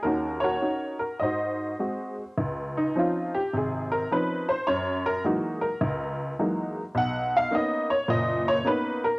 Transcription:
0.03 D#2 D#3 C#4 F#4 A#4
0.40 F#4 A#4 C#5
0.62 C#4 D#4 F#4
0.99 A#4
1.20 G#2 F#4 C5 D#5
1.79 G#3 C4 F#4
2.38 C#2
2.77 D#4
2.96 F3 C4 C#4 D#4 F4
3.35 G4
3.53 G#1 C3 G#4
3.92 A#4
4.11 F3 C4 C#4 D#4 B4
4.49 C5
4.67 F#2 C#5
5.06 A#4
5.24 E3 F#3 G#3 A#3 D#4 F#4
5.61 A#4
5.81 C#2
6.39 E3 F#3 G#3 A#3 D#4
6.95 B1 F#5
7.37 F5
7.51 A#3 B3 C#4 D#4 D#5
7.90 C#5
8.08 F#1 A#2 D#5
8.48 C#5
8.64 A#3 B3 C#4 D#4 B4
9.04 A#4

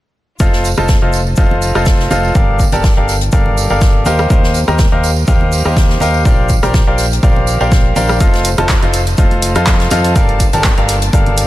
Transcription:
0.40 F1 F4 A4 C5 D#5 F5, kick, tambourine, shaker
0.53 snare
0.64 A5, tambourine, shaker
0.77 F1 F4 A4 C5 D#5 A5, cross-stick, tambourine, high conga
0.88 kick, snare, tambourine, shaker
1.02 F1 F4 A4 C5 D#5 F5
1.12 tambourine, shaker
1.27 tambourine
1.36 F1 F4 A4 C5 D#5 F5, kick, tambourine, shaker
1.51 high conga
1.62 tambourine, shaker
1.75 F1 F4 A4 C5 D#5 F5, cross-stick, tambourine
1.86 kick, snare, tambourine, shaker
2.00 snare
2.11 F1 F4 A4 C5 D#5 F5, tambourine, high conga, shaker
2.24 tambourine
2.35 G1 G4 A4 A#4 D5 F5, kick, tambourine, shaker
2.56 G5, kick, shaker
2.60 tambourine
2.72 G1 G4 A4 A#4 D5 A5, closed hi-hat, tambourine, high conga
2.84 kick, snare, tambourine, shaker
2.94 G1 A#3 G4 A4 A#4 D5 F5
3.08 snare, tambourine, shaker
3.21 closed hi-hat
3.32 G1 G4 A4 A#4 D5 F5, kick, tambourine, shaker
3.46 high conga
3.57 tambourine, shaker
3.70 G1 G4 A4 A#4 D5 F5, tambourine
3.81 kick, snare, shaker
4.05 D#2 G4 A#4 C5 D#5 F5, tambourine, high conga, shaker
4.19 cross-stick, tambourine
4.30 D#2 G4 A#4 C5 D#5 F5, kick, tambourine, shaker
4.44 snare
4.53 D#5, tambourine, shaker
4.68 D#2 G4 A#4 C5 D#5 A#5, cross-stick, tambourine, high conga
4.79 kick, snare, tambourine, shaker
4.92 D#2 G4 A#4 C5 D#5 F5
5.04 tambourine, shaker
5.16 tambourine
5.27 D#2 G4 A#4 C5 D#5 F5, kick, tambourine, shaker
5.41 high conga
5.52 tambourine, shaker
5.65 D#2 G4 A#4 C5 D#5 F5, cross-stick, tambourine
5.77 kick, snare, tambourine, shaker
5.90 snare
6.00 D#2 G4 A#4 C5 D#5 F5, tambourine, high conga, shaker
6.14 tambourine
6.25 A#1 G4 A#4 C5 D5 F5, kick, tambourine, shaker
6.49 kick, tambourine, shaker
6.63 A#1 G4 A#4 C5 D5 A#5, cross-stick, closed hi-hat, tambourine, high conga
6.74 kick, snare, tambourine, shaker
6.87 A#1 G4 A#4 C5 D5 F5
6.98 snare, tambourine, shaker
7.12 D5 A#5, closed hi-hat, tambourine
7.23 A#1 G4 A#4 C5 D5 F5, kick, tambourine, shaker
7.36 high conga
7.47 tambourine, shaker
7.61 A#1 G4 A#4 C5 D5 F5, tambourine
7.72 kick, snare, tambourine, shaker
7.96 A#1 G4 A#4 C5 D5 F5, tambourine, high conga, shaker
8.09 cross-stick, tambourine
8.20 F1 F4 A4 C5 D#5 F5, kick, closed hi-hat, tambourine, shaker
8.34 snare, closed hi-hat
8.45 closed hi-hat, tambourine, shaker
8.58 F1 F4 A4 C5 D#5 A5, cross-stick, closed hi-hat, tambourine, high conga
8.69 kick, snare, clap, closed hi-hat, shaker
8.82 F1 F4 A4 C5 D#5 F5, closed hi-hat
8.93 closed hi-hat, tambourine, shaker
9.07 closed hi-hat, tambourine
9.18 F1 F4 A4 C5 D#5 F5, kick, closed hi-hat, tambourine, shaker
9.31 closed hi-hat, high conga
9.42 closed hi-hat, tambourine, shaker
9.55 F2 F4 A4 C5 D#5 F5, cross-stick, closed hi-hat, tambourine
9.66 kick, snare, clap, closed hi-hat, shaker
9.80 snare, closed hi-hat
9.90 F2 F4 A4 C5 D#5 F5, closed hi-hat, tambourine, high conga, shaker
10.04 closed hi-hat, tambourine
10.15 G1 G4 A4 A#4 D5 F5, kick, closed hi-hat, tambourine, shaker
10.29 closed hi-hat
10.40 kick, closed hi-hat, tambourine, shaker
10.45 A#3
10.53 G1 G4 A4 A#4 D5 A5, closed hi-hat, tambourine, high conga
10.64 kick, snare, clap, closed hi-hat, shaker
10.78 G1 G4 A4 A#4 D5 F5, closed hi-hat
10.88 G5, snare, closed hi-hat, tambourine, shaker
11.02 closed hi-hat, tambourine
11.13 G1 G4 A4 A#4 D5 F5, kick, closed hi-hat, shaker
11.26 closed hi-hat, high conga
11.37 closed hi-hat, tambourine, shaker

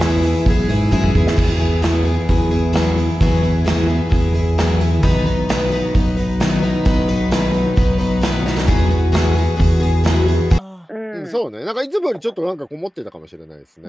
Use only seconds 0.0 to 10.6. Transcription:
Already playing: E2
0.00 E3 G#3 B3 E4 G#4, snare, open hi-hat
0.23 E4 G#4, open hi-hat
0.27 B3
0.45 B1 G#3 B3 E4, kick, open hi-hat
0.50 G#4
0.68 G#2 B3 E4 G#4, open hi-hat
0.91 F#2 E3 G#3 B3 E4 G#4, kick
1.04 kick
1.15 E2 B3 E4 G#4, kick
1.27 snare
1.37 E2 E3 F#3 B3 E4 G#4, kick, crash
1.60 B3 E4 G#4, open hi-hat
1.82 E3 F#3 B3 E4 G#4, snare, open hi-hat
2.05 B3 E4 G#4, open hi-hat
2.29 E2 F#3 B3 E4 G#4, kick, open hi-hat
2.51 B3 E4 G#4, open hi-hat
2.73 E3 F#3 B3 E4 G#4, snare, open hi-hat
2.97 B3 E4 G#4, open hi-hat
3.21 E2 E3 F#3 B3 E4 G#4, kick, open hi-hat
3.43 B3 E4 G#4, open hi-hat
3.65 E3 F#3 B3 E4 G#4, snare, open hi-hat
3.88 B3 E4 G#4, open hi-hat
4.09 E2 F#3 B3 E4 G#4, kick, open hi-hat
4.34 B3 E4 G#4, open hi-hat
4.58 E3 F#3 B3 E4 G#4, snare, open hi-hat
4.80 B3 E4 G#4, open hi-hat
5.03 B1 B2 D#3 F#3 B3 D#4 B4, kick, open hi-hat
5.25 F#3 B3 D#4 B4, open hi-hat
5.49 B2 D#3 F#3 B3 D#4 B4, snare, open hi-hat
5.72 F#3 B3 D#4 B4, open hi-hat
5.94 B1 F#3 B3 D#4 B4, kick, open hi-hat
6.17 F#3 B3 D#4 B4, open hi-hat
6.40 B2 D#3 F#3 B3 D#4 B4, snare, open hi-hat
6.63 F#3 B3 D#4 B4, open hi-hat
6.85 B1 B2 D#3 F#3 B3 D#4 B4, kick, open hi-hat
7.08 F#3 B3 D#4 B4, open hi-hat
7.31 B2 D#3 F#3 B3 D#4 B4, snare, open hi-hat
7.52 F#3 B3 D#4 B4, open hi-hat
7.76 B1 F#3 B3 D#4 B4, kick, open hi-hat
7.98 F#3 B3 D#4 B4, open hi-hat
8.21 B2 D#3 F#3 B3 D#4 B4, snare, open hi-hat
8.46 F#3 B3 D#4 B4, snare
8.57 snare
8.67 E2 E3 F#3 B3 F#4 G#4, kick, open hi-hat
8.89 B3 F#4 G#4, open hi-hat
9.12 E3 F#3 B3 F#4 G#4, snare, open hi-hat
9.35 B3 F#4 G#4, open hi-hat
9.56 E2 F#3 B3 F#4 G#4, kick, open hi-hat
9.80 B3 F#4 G#4, open hi-hat
10.04 E3 F#3 B3 F#4 G#4, snare, open hi-hat
10.27 B3 F#4 G#4, open hi-hat
10.50 E2 E3 F#3 B3 F#4 G#4, kick, open hi-hat

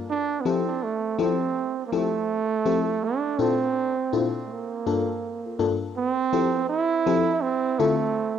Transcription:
0.10 D4
0.41 F3 B3
0.45 C4 E4 G4 A4
0.83 A3
1.18 F3 C4 E4 G4 A4
1.87 A#3
1.92 F3 A3 C4 E4 G4 A4
2.65 F3 C4 E4 G4 A4
3.04 D4
3.39 A#2 C4 D4 E4 F4 A4
4.13 A#2 C4 D4 E4 F4 A4
4.45 A3
4.51 A#3
4.86 G2 A#3 D4 F4 A4
5.46 F4 A4
5.59 G2 A#3 D4 F4 A4
5.97 C4
6.33 F3 C4 E4 G4 A4
6.70 E4
7.06 F3 C4 E4 G4 A4
7.42 C4
7.79 D3 A3 C4 E4 F4 A4

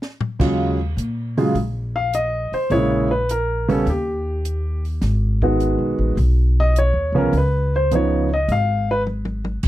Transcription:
0.02 snare
0.21 floor tom
0.39 D#2 C#3 F#3 G#3 F4, kick, crash
0.97 A#2, closed hi-hat
1.37 C#3 F#3 G#3 F4, open hi-hat
1.55 A#1, kick, open hi-hat
1.96 F5
2.13 D#5, closed hi-hat
2.52 C5, muted upright bass stroke, open hi-hat
2.70 A#1 C#3 G#3 A#3 E4 C#5, kick, open hi-hat
3.11 B4
3.29 A#4, closed hi-hat
3.68 C#3 G3 B3 C#4 A4, open hi-hat
3.86 D#2 G4, kick, open hi-hat
4.45 closed hi-hat
4.85 open hi-hat
5.01 G#1, kick, snare, open hi-hat
5.42 D#3 G#3 B3 F#4, kick
5.60 closed hi-hat
5.78 B1
5.99 A1
6.17 B1, kick, open hi-hat
6.60 D#5
6.76 C#5, closed hi-hat
6.94 D#2
7.12 C2 C#3 F3 B3 C#4
7.18 A#4
7.33 C#2, kick, open hi-hat
7.38 B4
7.76 C5
7.91 C#3 F3 B3 D#4 C#5, closed hi-hat
8.34 D#5
8.48 G#1 F5, kick, open hi-hat
8.91 B4
9.07 mid tom
9.25 mid tom
9.45 mid tom
9.63 F#1, kick, crash

